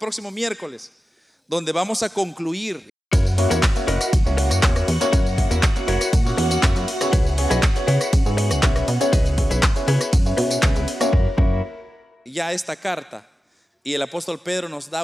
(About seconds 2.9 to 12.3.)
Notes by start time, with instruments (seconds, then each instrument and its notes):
3.13 analog synth bass F#2, clean electric guitar E4 F#4 A#4 C#5, string machine F#4 F#5, kick, closed hi-hat, ride, tambourine
3.26 tambourine
3.37 grand piano A#3 C#4 E4 F#4 C#5, muted clean electric guitar stroke, open hi-hat
3.50 analog synth bass E2, clean electric guitar E4 F#4 A#4 C#5, closed hi-hat, tambourine
3.63 kick, clap, closed hi-hat, ride, tambourine
3.75 grand piano A#3 C#4 E4 F#4 C#5, muted clean electric guitar stroke, closed hi-hat, tambourine
3.87 analog synth bass F#1, clean electric guitar E4 F#4 A#4 D#5, open hi-hat
4.01 cross-stick, closed hi-hat, tambourine
4.13 analog synth bass F#1, kick, closed hi-hat, ride, tambourine
4.26 analog synth bass C#2, grand piano A#3 C#4 E4 F#4 C#5, tambourine
4.37 muted clean electric guitar stroke, open hi-hat
4.50 analog synth bass F#2, muted clean electric guitar stroke, cross-stick, closed hi-hat, tambourine
4.63 analog synth bass E2, grand piano A#3 C#4 F#4, clean electric guitar E4 F#4 A#4 C#5, kick, clap, closed hi-hat, ride, tambourine
4.76 cross-stick, closed hi-hat, tambourine
4.88 analog synth bass E2, open hi-hat
5.00 grand piano A#3 C#4 E4 F#4 C#5, closed hi-hat, tambourine
5.13 analog synth bass F#2, clean electric guitar E4 F#4 A#4 C#5, kick, closed hi-hat, ride, tambourine
5.26 tambourine
5.38 grand piano A#3 C#4 E4 F#4 C#5, muted clean electric guitar stroke, kick, open hi-hat
5.51 analog synth bass E2, clean electric guitar E4 F#4 A#4 E5, closed hi-hat, tambourine
5.63 kick, clap, closed hi-hat, ride, tambourine
5.76 grand piano A#3 C#4 E4 F#4 C#5, muted clean electric guitar stroke, closed hi-hat, tambourine
5.88 analog synth bass F#1, clean electric guitar E4 F#4 A#4 C#5, open hi-hat
6.01 cross-stick, closed hi-hat, tambourine
6.13 analog synth bass A#2, kick, closed hi-hat, ride, tambourine
6.26 grand piano A#3 C#4 E4 F#4 C#5, tambourine
6.38 analog synth bass E2, muted clean electric guitar stroke, open hi-hat
6.50 muted clean electric guitar stroke, closed hi-hat, tambourine
6.62 analog synth bass F#2, grand piano A#3 C#4 F#4 C#5, clean electric guitar E4 F#4 A#4 E5, kick, clap, closed hi-hat, ride, tambourine
6.76 analog synth bass F#2, closed hi-hat, tambourine
6.88 open hi-hat
7.01 grand piano B3 C#4 E4 G#4 C#5, cross-stick, closed hi-hat, tambourine
7.13 analog synth bass C#2, clean electric guitar E4 G#4 B4 C#5, kick, closed hi-hat, ride, tambourine
7.26 tambourine
7.38 grand piano B3 C#4 E4 G#4 C#5, muted clean electric guitar stroke, open hi-hat
7.50 analog synth bass B1, clean electric guitar E4 G#4 B4 D#5, closed hi-hat, tambourine
7.63 kick, clap, closed hi-hat, ride, tambourine
7.75 grand piano B3 C#4 E4 G#4 C#5, muted clean electric guitar stroke, closed hi-hat, tambourine
7.87 analog synth bass C#3, clean electric guitar E4 G#4 B4 C#5, open hi-hat
8.01 cross-stick, closed hi-hat, tambourine
8.13 analog synth bass C#3, kick, closed hi-hat, ride, tambourine
8.25 analog synth bass G#2, grand piano B3 C#4 E4 G#4 C#5, tambourine
8.37 muted clean electric guitar stroke, open hi-hat
8.50 analog synth bass C#2, muted clean electric guitar stroke, cross-stick, closed hi-hat, tambourine
8.63 analog synth bass B1, grand piano B3 C#4 E4 G#4 C#5, clean electric guitar E4 G#4 B4 C#5, kick, clap, closed hi-hat, ride, tambourine
8.76 cross-stick, closed hi-hat, tambourine
8.88 analog synth bass B2, open hi-hat
9.00 grand piano B3 C#4 E4 G#4 C#5, closed hi-hat, tambourine
9.13 analog synth bass C#2, clean electric guitar E4 G#4 B4 D#5, kick, closed hi-hat, ride, tambourine
9.26 closed hi-hat, tambourine
9.37 grand piano B3 C#4 E4 G#4 C#5, muted clean electric guitar stroke, kick, open hi-hat
9.51 analog synth bass B1, clean electric guitar E4 G#4 B4 E5, closed hi-hat, tambourine
9.63 kick, clap, closed hi-hat, ride, tambourine
9.75 grand piano B3 C#4 E4 G#4 C#5, muted clean electric guitar stroke, closed hi-hat, tambourine
9.88 analog synth bass C#3, clean electric guitar E4 G#4 B4 C#5, open hi-hat
10.01 cross-stick, closed hi-hat, tambourine
10.13 analog synth bass F#2, kick, closed hi-hat, ride, tambourine
10.25 grand piano B3 C#4 E4 G#4 C#5, tambourine
10.37 analog synth bass B2, muted clean electric guitar stroke, open hi-hat
10.50 muted clean electric guitar stroke, closed hi-hat, tambourine
10.63 analog synth bass C#2, grand piano B3 C#4 C#5, clean electric guitar E4 G#4 B4 C#5, kick, clap, closed hi-hat, ride, tambourine
10.76 analog synth bass C#2, closed hi-hat, tambourine
10.88 open hi-hat
11.00 grand piano A#3 C#4 E4 F#4 C#5, cross-stick, closed hi-hat, tambourine
11.12 analog synth bass F#2, grand piano A#3 E4, clean electric guitar E4 F#4 A#4, kick
11.37 analog synth bass F#2, grand piano A#3 C#4 E4 F#4 C#5, clean electric guitar E4 F#4 A#4, kick